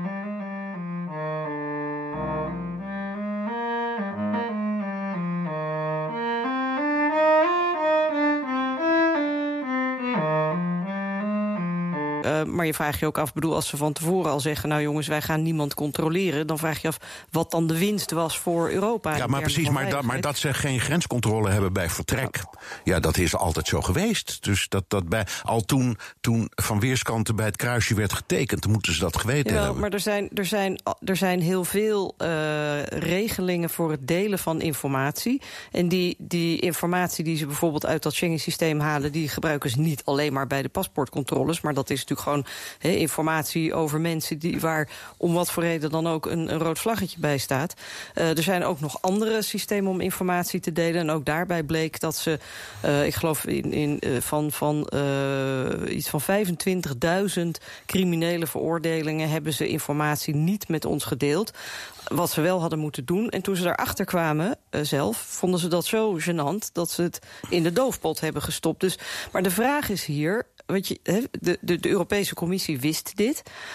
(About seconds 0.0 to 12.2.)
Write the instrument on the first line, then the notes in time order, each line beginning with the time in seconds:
cello
0.05 G3
0.23 G#3
0.39 G3
0.74 F3
1.10 D#3
1.45 D3
2.13 C2 D#3
2.47 F3
2.81 G3
3.14 G#3
3.47 A#3
3.99 G3
4.15 G#2
4.33 A#3
4.48 G#3
4.81 G3
5.13 F3
5.47 D#3
6.11 A#3
6.44 C4
6.77 D4
7.12 D#4
7.44 F4
7.77 D#4
8.12 D4
8.46 C4
8.80 E4
9.14 D4
9.65 C4
10.00 B3
10.17 D#3
10.51 F3
10.85 G3
11.20 G#3
11.55 F3
11.92 D3